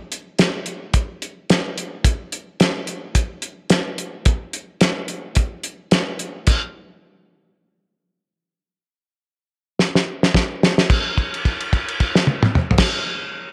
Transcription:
0.12 closed hi-hat medium
0.39 snare loud
0.39 closed hi-hat medium
0.66 closed hi-hat medium
0.94 kick medium
0.94 closed hi-hat medium
1.22 closed hi-hat medium
1.50 snare loud
1.50 closed hi-hat medium
1.78 closed hi-hat medium
2.04 kick loud
2.04 closed hi-hat medium
2.32 closed hi-hat medium
2.60 snare loud
2.60 closed hi-hat medium
2.87 closed hi-hat medium
3.15 kick medium
3.15 closed hi-hat medium
3.42 closed hi-hat medium
3.70 snare loud
3.70 closed hi-hat medium
3.98 closed hi-hat medium
4.25 kick loud
4.25 closed hi-hat medium
4.53 closed hi-hat medium
4.81 snare loud
4.81 closed hi-hat medium
5.08 closed hi-hat medium
5.35 kick medium
5.35 closed hi-hat medium
5.64 closed hi-hat medium
5.91 snare loud
5.91 closed hi-hat medium
6.19 closed hi-hat medium
6.47 kick loud
6.47 closed hi-hat medium
6.47 crash medium
9.79 snare medium
9.95 snare medium
10.23 snare medium
10.34 kick medium
10.34 snare medium
10.63 snare loud
10.78 snare medium
10.90 kick loud
10.90 crash medium
11.18 kick medium
11.18 crash soft
11.34 crash soft
11.45 kick medium
11.45 crash soft
11.60 crash soft
11.73 kick medium
11.73 crash medium
11.88 crash soft
12.00 kick medium
12.00 crash medium
12.15 snare medium
12.27 high tom medium
12.43 mid tom loud
12.55 mid tom medium
12.71 floor tom loud
12.78 kick loud
12.78 snare loud
12.78 crash loud

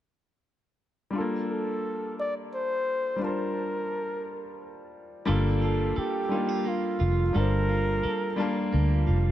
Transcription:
1.11 3.15 G3 medium
1.11 3.16 D4 medium
1.15 3.17 F4 medium
1.15 3.19 A4 medium
1.20 3.20 A#3 medium
1.50 2.14 A4 medium
2.20 2.35 D5 medium
2.55 3.25 C5 medium
3.16 5.21 G3 soft
3.16 5.23 D4 soft
3.21 5.24 F4 soft
3.21 4.60 A#4 medium
3.21 5.25 A5 soft
3.26 5.26 C5 soft
5.26 5.93 G1 medium
5.26 6.18 G3 medium
5.26 7.34 G3 medium
5.26 6.19 D4 medium
5.26 6.19 F4 medium
5.26 5.95 A4 medium
5.26 6.20 A4 medium
5.30 6.20 A#3 medium
5.62 6.31 F4 soft
5.62 6.00 A4 medium
5.96 6.69 G4 medium
5.96 7.34 A4 medium
5.96 muted fingered electric bass stroke soft
6.29 7.21 G3 medium
6.29 7.22 D4 soft
6.29 6.49 D#4 soft
6.29 7.23 F4 soft
6.29 7.23 A4 medium
6.34 7.24 A#3 medium
6.49 6.99 F4 soft
6.65 8.72 A#3 medium
6.65 7.38 F4 medium
7.00 7.32 F1 medium
7.00 7.68 F4 medium
7.33 8.00 G1 medium
7.33 8.25 G3 medium
7.33 9.31 G3 medium
7.33 8.26 D4 medium
7.33 8.27 F4 medium
7.33 8.02 A4 medium
7.33 9.08 A#4 medium
7.33 8.27 A5 medium
7.38 8.28 C5 medium
7.69 8.37 F4 medium
8.03 9.31 A4 medium
8.03 muted fingered electric bass stroke soft
8.36 9.29 G3 medium
8.36 9.29 D4 medium
8.36 9.06 F4 medium
8.36 9.30 F4 medium
8.36 9.30 A5 medium
8.41 9.31 A#3 medium
8.73 9.04 D2 medium
8.73 9.31 A#3 soft
9.07 9.31 F1 medium
9.07 9.31 F4 soft

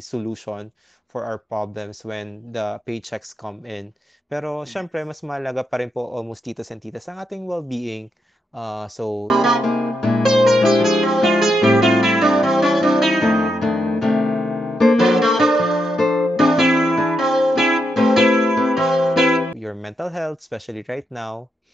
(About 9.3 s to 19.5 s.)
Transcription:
9.30 10.01 C3 medium
9.30 9.43 G3 medium
9.30 9.61 A#3 medium
9.30 9.60 D#4 medium
9.30 9.61 G#4 medium
9.44 9.55 A#3 medium
9.63 9.89 A#3 medium
9.63 9.89 D#4 soft
9.63 9.89 G#4 medium
10.03 10.80 A#2 medium
10.03 10.59 G#3 medium
10.03 10.59 D4 medium
10.03 10.59 E4 medium
10.25 10.43 C5 medium
10.46 10.64 A#4 medium
10.61 11.18 G#3 medium
10.61 11.18 D4 medium
10.61 11.19 E4 medium
10.61 10.83 G4 medium
10.80 11.58 F3 medium
10.84 11.02 G#4 medium
11.03 11.22 C4 soft
11.22 11.47 G#3 medium
11.22 11.48 D4 medium
11.22 11.48 E4 medium
11.22 11.42 F4 medium
11.42 11.61 G#4 medium
11.61 12.38 A2 medium
11.61 11.78 G3 medium
11.61 11.78 C4 medium
11.61 11.79 E4 medium
11.61 11.81 G4 medium
11.82 12.18 G3 medium
11.82 12.18 C4 medium
11.82 12.18 E4 medium
11.82 12.01 F4 medium
12.03 12.21 E4 medium
12.22 12.78 G3 medium
12.22 12.78 C4 medium
12.22 12.40 D4 medium
12.22 12.78 E4 medium
12.42 13.19 E3 medium
12.42 12.61 C4 medium
12.62 12.80 C#4 medium
12.81 13.19 G3 soft
12.81 13.19 C4 medium
12.81 13.01 D4 medium
12.81 13.19 E4 medium
13.02 13.56 D#4 medium
13.21 13.98 F2 medium
13.21 13.46 D#3 soft
13.21 13.46 A3 medium
13.21 13.46 D4 medium
13.61 13.97 D#3 medium
13.61 13.97 A3 medium
13.61 13.97 D4 medium
14.01 14.78 C3 medium
14.01 14.77 D#3 medium
14.01 14.77 A3 medium
14.01 14.77 D4 medium
14.80 15.57 A#3 medium
14.80 14.91 D4 medium
14.80 14.91 A4 medium
14.80 14.92 C5 medium
14.98 15.18 F3 medium
14.98 15.35 D4 medium
14.98 15.35 A4 medium
14.98 15.35 C5 medium
15.22 15.39 A3 medium
15.39 15.95 D4 medium
15.39 15.94 D4 medium
15.39 15.95 A4 medium
15.39 15.95 C5 medium
15.59 16.36 F3 medium
15.98 16.25 D4 medium
15.98 16.25 A4 medium
15.98 16.25 C5 medium
16.39 17.16 E3 medium
16.39 16.50 C4 medium
16.39 16.57 D4 medium
16.39 16.50 D4 medium
16.39 16.50 G#4 medium
16.58 16.94 C4 medium
16.58 16.94 D4 medium
16.58 17.13 E4 medium
16.58 16.95 G#4 medium
16.97 17.53 D4 medium
16.97 17.54 G#4 medium
17.19 17.54 C4 medium
17.55 17.94 C4 soft
17.55 17.95 D4 soft
17.55 17.76 E4 medium
17.55 17.95 G#4 medium
17.96 18.74 A3 medium
17.96 18.12 C4 medium
17.96 18.15 C4 medium
17.96 18.13 G4 medium
17.96 18.13 B4 medium
18.16 18.52 C4 soft
18.16 18.71 E4 medium
18.16 18.53 G4 medium
18.16 18.53 B4 medium
18.57 19.12 C4 medium
18.57 19.12 G4 soft
18.57 19.12 B4 medium
18.77 19.53 E3 medium
18.77 19.13 C4 medium
19.16 19.42 C4 medium
19.16 19.35 E4 medium
19.16 19.42 G4 medium
19.16 19.42 B4 medium

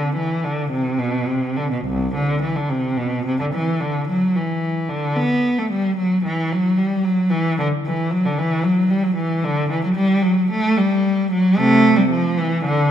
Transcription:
0.00 0.15 D3 medium
0.16 0.43 E3 medium
0.44 0.71 D3 medium
0.71 0.98 C3 medium
0.98 1.27 B2 medium
1.25 1.55 C3 medium
1.56 1.71 D3 medium
1.71 1.86 B2 soft
1.85 2.14 C2 medium
2.15 2.42 D3 medium
2.42 2.56 E3 medium
2.56 2.70 D3 medium
2.70 2.98 C3 medium
2.98 3.26 B2 medium
3.26 3.39 C3 medium
3.39 3.45 D3 medium
3.54 3.81 E3 medium
3.81 4.09 D3 medium
4.08 4.36 F#3 medium
4.36 4.90 E3 medium
4.89 5.16 D3 medium
5.16 5.57 B3 medium
5.58 5.71 A3 medium
5.72 5.98 G3 medium
5.97 6.24 F#3 medium
6.25 6.51 E3 medium
6.52 6.78 F#3 medium
6.78 7.04 G3 medium
7.04 7.31 F#3 medium
7.30 7.58 E3 medium
7.59 7.67 D3 medium
7.86 8.12 E3 medium
8.11 8.24 F#3 medium
8.25 8.38 D3 medium
8.38 8.65 E3 medium
8.63 8.90 F#3 medium
8.90 9.04 G3 medium
9.03 9.17 F#3 medium
9.16 9.42 E3 medium
9.44 9.70 D3 medium
9.70 9.83 E3 medium
9.83 9.89 F#3 medium
9.95 10.22 G3 medium
10.22 10.50 F#3 medium
10.51 10.77 A3 medium
10.78 11.32 G3 medium
11.32 11.57 F#3 medium
11.57 11.94 C3 medium
11.57 11.97 A3 medium
11.96 12.10 G3 medium
12.11 12.37 F3 medium
12.37 12.65 E3 medium
12.65 12.91 D3 medium

